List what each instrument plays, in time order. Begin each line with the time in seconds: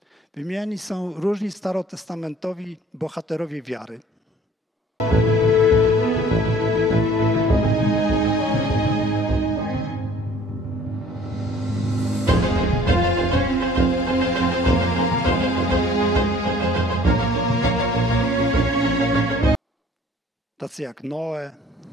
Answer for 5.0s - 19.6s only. Already playing: cello section C#3, string section E3 A3 B3 B4, french horn section A3, violin section B4 E5
5.11 tuba A1, double bass section A1, cello section E4, french horn section A4, viola section B4, taiko
5.26 double bass section A1, viola section E4, taiko mid
5.41 double bass section A1, tuba A1, viola section A4, taiko mid
5.55 double bass section A1, viola section E4
5.70 tuba A1, double bass section A1, viola section B4, taiko
5.85 double bass section A1, viola section E4
6.00 cello section B3, french horn section G#4
6.15 double bass section A1, viola section E4, taiko mid
6.30 double bass section A1, tuba A1, cello section E4, french horn section A4, viola section B4, taiko
6.45 double bass section A1, viola section E4, taiko mid
6.60 tuba A1, double bass section A1, viola section A4
6.75 double bass section A1, viola section E4
6.90 tuba A1, double bass section A1, cello section A3, french horn section E4, viola section B4, taiko
7.19 double bass section A1, tuba A1, viola section A4
7.34 double bass section A1, viola section E4, taiko mid
7.48 tuba G#1, double bass section G#1, string section G#3 D#4 G#4 G#5, cello section G#3, french horn section D#4, viola section G#4, violin section D#5 G#5, taiko
7.59 timpani G#2
7.63 double bass section G#1, viola section C4, taiko mid
7.73 timpani G#2
7.80 tuba G#1, double bass section G#1, timpani G#2, viola section D#4, taiko mid
7.87 timpani G#2
7.95 double bass section G#1, viola section C4
8.02 timpani G#2
8.09 tuba G#1, double bass section G#1, timpani G#2, viola section G#4, taiko
8.17 timpani G#2
8.24 double bass section G#1, timpani G#2, viola section C4
8.32 timpani G#2
8.39 timpani G#2, cello section E3, french horn section C#4
8.47 timpani G#2
8.54 double bass section G#1, timpani G#2, viola section C4, taiko mid
8.61 timpani G#2
8.68 double bass section G#1, tuba G#1, timpani G#2, cello section G#3, french horn section D#4, viola section G#4, taiko
8.77 timpani G#2
8.84 double bass section G#1, timpani G#2, viola section C4, taiko mid
8.92 timpani G#2
8.98 double bass section G#1, tuba G#1, timpani G#2, viola section D#4
9.07 timpani G#2
9.13 double bass section G#1, timpani G#2, viola section C4
9.21 timpani G#2
9.28 tuba G#1, double bass section G#1, viola section G#4, taiko
9.36 timpani G#2
9.43 timpani G#2
9.50 timpani G#2
9.57 tuba G#1, double bass section G#1, timpani G#2, cello section D#3, french horn section C4, viola section D#4
9.66 timpani G#2
9.73 double bass section G#1, timpani G#2, viola section C4, taiko mid
9.81 timpani G#2
9.88 timpani G#2, cymbal swell
9.96 timpani G#2
10.04 timpani G#2
10.12 timpani G#2
10.18 timpani G#2
10.26 timpani G#2
10.33 timpani G#2
10.41 timpani G#2
10.48 timpani G#2
10.56 timpani G#2
10.64 timpani G#2
10.71 timpani G#2
10.79 timpani G#2
10.86 timpani G#2
10.94 timpani G#2
11.01 timpani G#2
11.07 timpani G#2
11.15 timpani G#2
11.23 timpani G#2
11.31 timpani G#2
11.39 timpani G#2
11.46 timpani G#2
11.53 timpani G#2
11.61 timpani G#2
11.69 timpani G#2
11.76 timpani G#2
11.83 timpani G#2
11.90 timpani G#2
11.98 timpani G#2
12.05 timpani G#2
12.13 timpani G#2
12.20 timpani G#2
12.27 tuba F1, timpani F2, double bass section F2, french horn section G#3, cello section G#3, string section C4 F4 G#4 F5, violin section G#4 C5 F5, viola section C5, concert bass drum, taiko, crash, sub drop
12.42 double bass section F2, viola section C5, violin section C5 F5
12.56 tuba F1, double bass section F2, violin section G#4 C5, viola section C5
12.72 taiko mid
12.87 tuba F1, double bass section F2, cello section F4, french horn section F4, viola section C5, violin section C5 F5, taiko
13.03 double bass section F2, viola section C5, violin section C5 F5, taiko rim
13.16 tuba F1, double bass section F2, violin section G#4 C5, viola section C5
13.31 double bass section F2, french horn section C#4, cello section C#4, viola section C5, violin section C5 C#5 F5, taiko
13.46 cello section C4, french horn section C4, violin section C5
13.61 double bass section F2, violin section G#4 C5, viola section C5, taiko rim
13.76 tuba F1, double bass section F2, viola section C5, violin section C5 F5, taiko
14.06 tuba F1, double bass section F2, french horn section C4, cello section C4, violin section G#4 C5, viola section C5
14.21 double bass section F2, viola section C5, violin section C5 F5
14.36 tuba F1, double bass section F2, violin section C5 F5, viola section C5
14.50 double bass section F2, violin section G#4 C5, viola section C5
14.65 tuba F1, double bass section F2, french horn section A#3, cello section A#3, violin section A#4 C5 F5, viola section C5, taiko
14.80 double bass section F2, violin section C5 F5, viola section C5
14.95 tuba F1, double bass section F2, violin section G#4 C5, viola section C5
15.11 taiko mid
15.24 tuba F1, double bass section F2, french horn section G#3, cello section G#3, violin section G#4 C5 F5, viola section C5, taiko
15.40 double bass section F2, violin section C5 F5, viola section C5
15.53 tuba F1, double bass section F2, violin section G#4 C5, viola section C5
15.69 double bass section F2, violin section C5 F5, viola section C5, taiko
16.00 double bass section F2, violin section G#4 C5, viola section C5
16.15 tuba F1, double bass section F2, violin section C5 F5, viola section C5, taiko
16.44 tuba F1, double bass section F2, violin section G#4 C5, viola section C5
16.60 double bass section F2, violin section C5 F5, viola section C5
16.74 tuba F1, double bass section F2, violin section C5 F5, viola section C5
16.88 double bass section F2, violin section G#4 C5, viola section C5
17.03 tuba A#1, double bass section A#1, cello section A#3, string section A#3 F4 C#5 F5, french horn section A#3, viola section A#4 C#5, violin section A#4 C#5 F5, taiko
17.19 double bass section A#1, viola section A#4 C#5, violin section C#5 F5
17.34 tuba A#1, double bass section A#1, violin section A#4 C#5, viola section A#4 C#5
17.50 taiko mid
17.63 tuba A#1, double bass section A#1, viola section A#4 C#5, violin section C#5 F5, taiko
17.79 double bass section A#1, viola section A#4 C#5, violin section C#5 F5
17.94 tuba A#1, double bass section A#1, violin section A#4 C#5, viola section A#4 C#5
18.08 double bass section A#1, viola section A#4 C#5, violin section C#5 F5, taiko
18.23 french horn section C#4, cello section C#4, violin section C#5
18.38 double bass section A#1, viola section A#4 C#5, violin section A#4 C#5
18.53 double bass section A#1, tuba A#1, viola section A#4 C#5, violin section C#5 F5, taiko
18.83 tuba A#1, double bass section A#1, viola section A#4 C#5, violin section A#4 C#5
18.98 double bass section A#1, viola section A#4 C#5, violin section C#5 F5
19.13 tuba A#1, double bass section A#1, viola section A#4 C#5, violin section C#5 F5
19.27 double bass section A#1, viola section A#4 C#5, violin section A#4 C#5
19.42 double bass section G#1, tuba G#1, string section C4 G#4 C5 D#5, french horn section D#4, cello section D#4, viola section C5, violin section D#5 G#5, taiko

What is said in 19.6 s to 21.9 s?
tacy jak Noe,